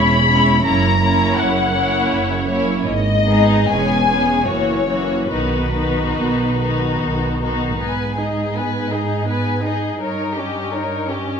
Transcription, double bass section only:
Already playing: E1
0.65 F#1
1.38 F#1
2.12 F#1
2.87 G#1
3.69 E1
4.48 F#1
5.31 B1
6.19 B1
7.00 B1

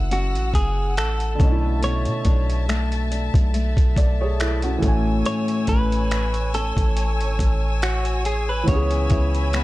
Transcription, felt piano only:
Already playing: E3 A3 C#4 F#4
1.35 D3 A3
1.42 C#4 D#4
1.51 E4
3.98 A4 D5
4.21 G#4 C#5
4.40 E4 A4
4.64 C#4 F#4
4.78 E3 A3
4.85 C#4 G#5
8.64 E3 B3
8.70 C#4 G#4

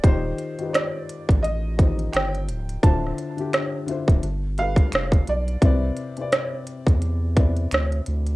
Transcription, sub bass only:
0.04 D#1
1.29 A1
2.14 G1
2.49 C#1
2.84 D1
4.08 D1
4.23 G1
4.93 F1
5.28 B1
5.62 C2
6.87 E2
7.72 D2
8.08 D2

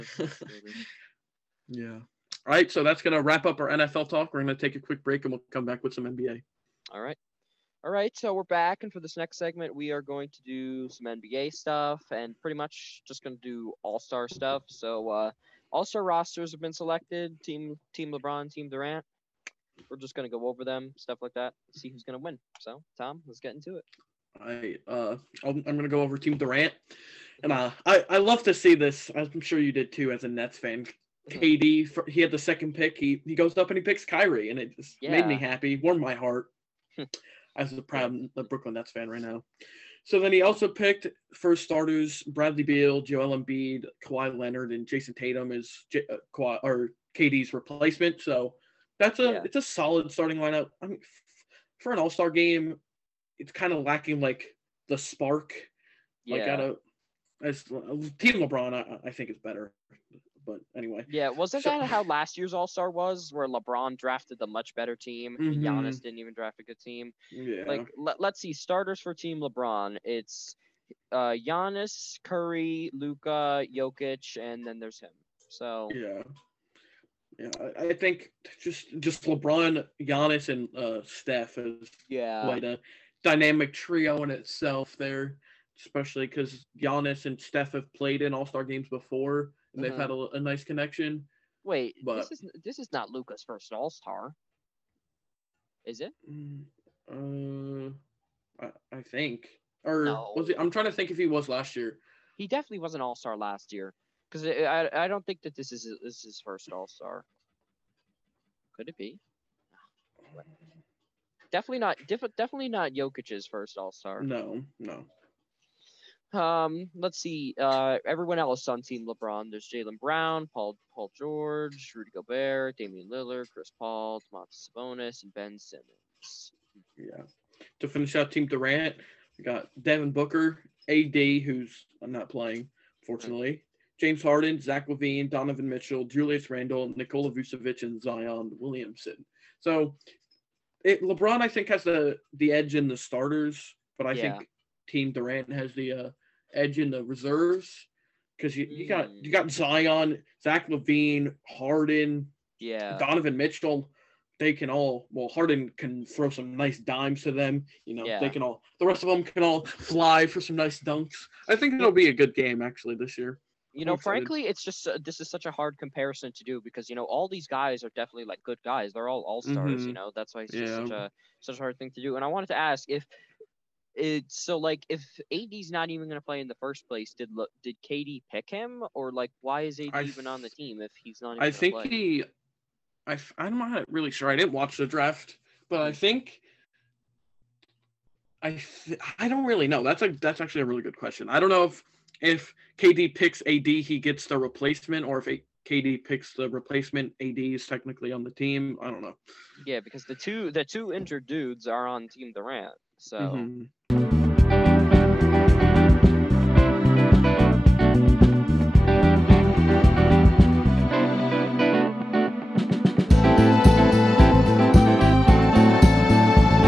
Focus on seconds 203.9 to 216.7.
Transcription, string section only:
Already playing: A3 B3 D4
204.39 E3 F#4 G4
206.30 C3 G3 E4
207.40 A3
208.75 E3 B3 F#4 G4
210.66 C3 G3 E4
211.74 A3
213.10 G3 A3 C4
215.28 F#3 D4

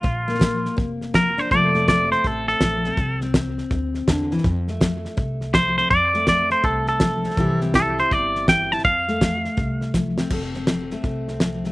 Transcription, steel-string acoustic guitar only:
0.03 A#2
0.28 A#3
0.39 F3
0.77 F2
1.14 F3
1.38 D4
1.51 F2 F3 A3 C4 A4
1.75 A3
1.88 F3
2.25 C3
2.62 F3
2.86 C4
2.98 C3
3.22 C4
3.36 E3
3.72 G2
4.09 D3
4.32 E3
4.45 F2
4.69 A3
4.81 F3
5.17 C3
5.54 F3
5.79 C4
5.91 F2
6.15 A3
6.27 F3
6.64 C3
7.01 F3
7.25 C4
7.37 C3 E3 C4 E4 G4
7.62 C4
7.75 E3
8.12 G2
8.49 E3
8.73 E4
8.85 F2
9.09 A3
9.21 F3
9.57 C3
9.94 F3
10.19 C4
10.31 F2 A4
10.56 C4
10.68 F3
10.92 A3
11.05 C3
11.30 C4
11.41 F3
11.66 A3

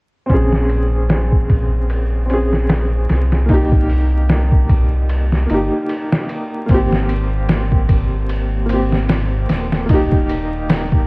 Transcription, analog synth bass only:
0.30 A#1
1.50 A#1
3.10 C2
4.70 C2
5.50 G1
6.69 G#1
7.89 G#1
9.50 D#1

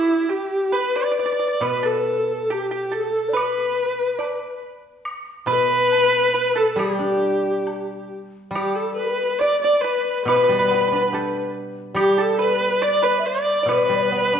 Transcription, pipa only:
Already playing: E4
0.13 D4
0.29 G4
0.72 B4
0.96 D5
1.04 D5
1.12 D5
1.19 D5
1.26 D5
1.32 D5
1.39 D5
1.48 D5
1.62 B4
1.83 A4
2.50 G4
2.71 G4
2.92 A4
3.33 B4
4.19 D5
5.47 B4
6.34 B4
6.56 A4
6.80 G4
8.55 G4
9.41 D5
9.64 D5
9.84 B4
10.29 B4
10.36 B4
10.44 B4
10.52 B4
10.59 B4
10.68 B4
10.74 B4
10.81 B4
10.88 B4
10.96 B4
11.02 B4
11.14 A4
11.97 G4
12.18 A4
12.39 B4
12.82 D5
13.03 B4
13.63 D5
13.69 B4

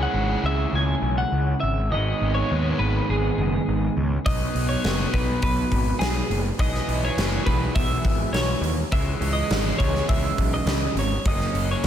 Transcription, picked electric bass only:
0.14 G#1
0.43 C#2
0.73 C#2
1.02 B1
1.32 C#2
1.63 G#1
1.91 G#1
2.21 G#1
2.51 D#2
2.79 G#1
3.09 G#1
3.38 F#1
3.68 G#1
3.97 C#2
4.26 B1
4.55 B1
4.84 F#1
5.14 B1
5.42 B1
5.71 G#1
6.00 B1
6.30 F#1
6.59 B1
6.88 B1
7.17 F#1
7.47 B1
7.76 B1
8.05 G#1
8.32 B1
8.61 D#2
8.92 C#2
9.20 C#2
9.50 G#1
9.80 C#2
10.09 C#2
10.38 B1
10.66 C#2
10.95 G#1
11.26 F#1
11.53 F#1

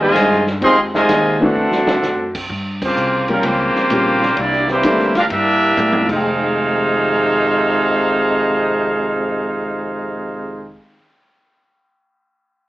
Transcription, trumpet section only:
0.02 F4 C5 D#5 G#5
0.64 G#4 D#5 F5 C6
0.95 F4 C5 D#5 G#5
1.42 D4 A4 C5 F#5
2.84 A#3 F4 G4 C5
3.31 G3 C#4 F4 A#4
3.45 A#3 F4 G4 C5
4.38 A#3 E4 G4 D5
4.70 A#3 E4 G4 C5
5.17 D4 G4 A#4 F5
5.31 D4 G4 A#4 E5
6.10 D#4 G#4 C5 F5

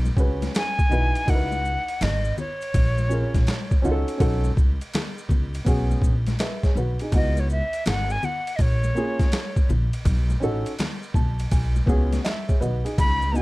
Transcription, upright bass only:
Already playing: B1
0.17 C#2
0.91 B1
1.28 C#2
2.01 G#1
2.74 A#1
3.34 A#1
3.84 C#2
4.20 B1
4.57 C#2
5.29 C#2
5.67 B1
6.02 A#1
6.76 B1
7.12 C#2
7.86 G#1
8.59 A#1
9.69 A#1
10.05 B1
10.42 A1
11.14 B1
11.52 B1
11.87 C#2
12.61 B1
12.98 C#2

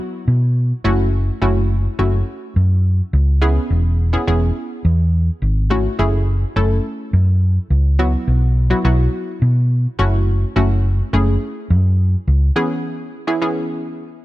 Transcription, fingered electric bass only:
0.28 B2
0.85 F#1
1.42 F#1
1.99 F#1
2.56 F#2
3.13 C#2
3.70 E1
4.27 E1
4.85 E2
5.42 G#1
5.99 F#1
6.56 F#1
7.13 F#2
7.70 C#2
8.28 B1
8.85 B1
9.42 B2
9.99 F#1
10.56 F#1
11.13 F#1
11.70 F#2
12.28 C#2

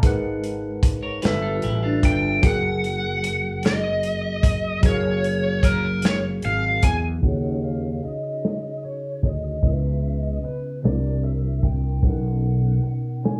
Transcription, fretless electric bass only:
0.04 G#1
1.25 G1
1.64 A1
2.04 G1
2.44 F#1
4.84 F#1
6.45 G#1
6.84 E2
7.24 D#2
8.05 muted fretless electric bass stroke
9.24 D2
9.64 C#2
10.45 muted fretless electric bass stroke
10.85 C2
11.63 C2
12.04 B1
12.84 muted fretless electric bass stroke

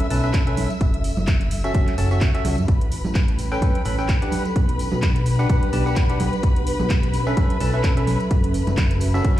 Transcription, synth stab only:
0.10 C#4 A4 B4 A5
0.24 C#4 A4 B4 E5
0.47 C#4 A4 B4 E5
1.64 C#4 F#4 A4 E5
1.75 C#4 F#4 A4 E5
1.98 C#4 F#4 A4 A5
2.11 C#4 F#4 A4 E5
2.35 C#4 F#4 A4 E5
3.52 C#4 A4 B4 G5
3.62 C#4 A4 B4
3.85 C#4 A4 B4 B5
3.99 C#4 A4 B4 G5
4.22 D4 G4 B4 F#5
5.39 D4 G4 B4 F#5
5.50 D4 G4 B4 F#5
5.73 D4 G4 B4 A5
5.86 D4 G4 B4 F#5
6.10 D4 G4 B4 F#5
7.27 C#4 A4 B4 E5
7.37 C#4 A4 B4 E5
7.60 C#4 A4 B4 A5
7.74 C#4 A4 B4 E5
7.97 C#4 A4 B4 E5
9.14 C#4 F#4 A4 E5
9.25 F#4

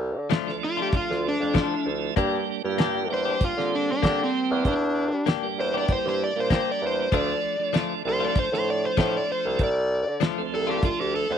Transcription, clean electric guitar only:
0.30 F3 A3 D4 F4
0.77 A3 D4 F4
1.54 F3 A3 D4 F4
2.16 A#3 D4 G4
2.78 A#3 D4 G4
3.25 D4 G4
4.02 A#3 D4 G4
5.26 A#3 D4 G4
5.74 D4 G4
6.50 A#3 D4 G4
7.12 F3 A3 D4 F4
7.73 F3 A3 D4 F4
8.20 A3 D4 F4
8.97 F3 A3 D4 F4
10.20 F3 A3 D4 F4
10.67 A3 D4 F4

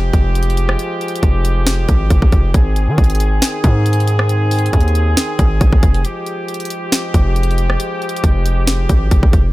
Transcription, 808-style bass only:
Already playing: F1
0.13 F1
1.23 F1
1.89 G#1
2.10 F1
2.22 G#1
2.32 F1
2.54 G#1
2.88 D#3
2.98 G#1
3.64 G#2
4.73 D#2
5.39 G#1
5.61 G#1
5.73 G#1
5.83 F1
7.14 F1
8.24 F1
8.89 G#1
9.11 F1
9.23 G#1
9.33 F1

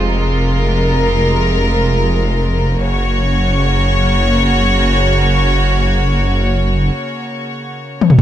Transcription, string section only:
Already playing: C3 G#3 F4
0.04 A#4
2.79 C#3 A#3 F#4 C#5

